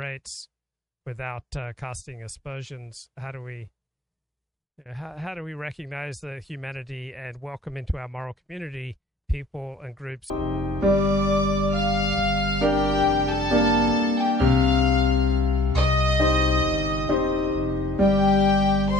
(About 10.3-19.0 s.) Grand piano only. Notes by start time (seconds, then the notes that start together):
Already playing: C3 D#4 G4 C5 D#5 G5
10.82 G3
12.61 D4 G4 A#4
13.51 A#3 D4 G4
14.40 C3
16.20 D#4 G4 C5
17.09 D#4 G4 C5
17.99 G3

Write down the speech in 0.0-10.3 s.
rates without uh, casting aspersions? How do we how, how do we recognize the humanity and welcome into our moral community people and groups